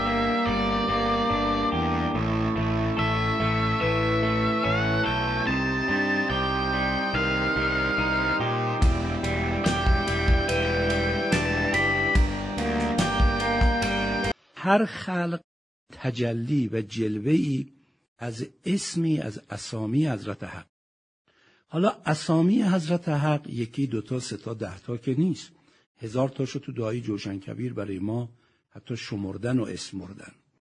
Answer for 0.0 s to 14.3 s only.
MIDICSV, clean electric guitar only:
0, 0, Header, 1, 2, 480
1, 0, Start_track
1, 0, Tempo, 834492
1, 1232, Time_signature, 4, 2, 24, 8
1, 8235, End_track
2, 0, Start_track
2, 0, Title_t, "Clean electric guitar"
2, 0, Program_c, 0, 27
2, 0, Note_on_c, 0, 43, 69
2, 0, Note_on_c, 0, 67, 68
2, 36, Note_on_c, 0, 58, 69
2, 269, Note_on_c, 0, 55, 72
2, 501, Note_off_c, 0, 58, 0
2, 508, Note_off_c, 0, 43, 0
2, 508, Note_on_c, 0, 58, 68
2, 746, Note_on_c, 0, 62, 70
2, 982, Note_off_c, 0, 67, 0
2, 989, Note_on_c, 0, 67, 75
2, 1229, Note_off_c, 0, 62, 0
2, 1230, Note_off_c, 0, 58, 0
2, 1230, Note_off_c, 0, 67, 0
2, 1231, Note_off_c, 0, 55, 0
2, 1237, Note_on_c, 0, 45, 72
2, 1470, Note_on_c, 0, 57, 59
2, 1707, Note_on_c, 0, 69, 72
2, 1948, Note_off_c, 0, 57, 0
2, 1955, Note_on_c, 0, 57, 72
2, 2187, Note_on_c, 0, 52, 73
2, 2424, Note_off_c, 0, 57, 0
2, 2431, Note_on_c, 0, 57, 70
2, 2435, Note_off_c, 0, 45, 0
2, 2664, Note_on_c, 0, 61, 65
2, 2889, Note_off_c, 0, 69, 0
2, 2896, Note_on_c, 0, 69, 77
2, 3144, Note_off_c, 0, 69, 0
2, 3144, Note_on_c, 0, 48, 68
2, 3147, Note_off_c, 0, 61, 0
2, 3149, Note_off_c, 0, 52, 0
2, 3151, Note_off_c, 0, 57, 0
2, 3381, Note_on_c, 0, 55, 65
2, 3625, Note_on_c, 0, 67, 73
2, 3870, Note_off_c, 0, 55, 0
2, 3872, Note_on_c, 0, 55, 70
2, 4108, Note_on_c, 0, 51, 70
2, 4346, Note_off_c, 0, 55, 0
2, 4347, Note_off_c, 0, 48, 0
2, 4348, Note_on_c, 0, 55, 62
2, 4591, Note_on_c, 0, 63, 67
2, 4832, Note_off_c, 0, 67, 0
2, 4834, Note_on_c, 0, 67, 71
2, 5068, Note_off_c, 0, 51, 0
2, 5069, Note_on_c, 0, 40, 66
2, 5071, Note_off_c, 0, 63, 0
2, 5309, Note_off_c, 0, 55, 0
2, 5311, Note_on_c, 0, 55, 64
2, 5552, Note_off_c, 0, 67, 0
2, 5554, Note_on_c, 0, 67, 75
2, 5786, Note_off_c, 0, 55, 0
2, 5793, Note_on_c, 0, 55, 69
2, 6028, Note_on_c, 0, 52, 73
2, 6266, Note_off_c, 0, 55, 0
2, 6268, Note_off_c, 0, 40, 0
2, 6273, Note_on_c, 0, 55, 69
2, 6508, Note_on_c, 0, 62, 72
2, 6740, Note_off_c, 0, 67, 0
2, 6747, Note_on_c, 0, 67, 75
2, 6988, Note_off_c, 0, 52, 0
2, 6988, Note_off_c, 0, 62, 0
2, 6988, Note_off_c, 0, 67, 0
2, 6988, Note_on_c, 0, 43, 69
2, 6990, Note_off_c, 0, 55, 0
2, 7235, Note_on_c, 0, 58, 60
2, 7470, Note_on_c, 0, 67, 71
2, 7706, Note_off_c, 0, 58, 0
2, 7713, Note_on_c, 0, 58, 66
2, 7949, Note_on_c, 0, 55, 75
2, 8180, Note_off_c, 0, 58, 0
2, 8187, Note_on_c, 0, 58, 67
2, 8188, Note_off_c, 0, 43, 0
2, 8235, Note_off_c, 0, 55, 0
2, 8235, Note_off_c, 0, 58, 0
2, 8235, Note_off_c, 0, 67, 0
2, 8235, End_track
0, 0, End_of_file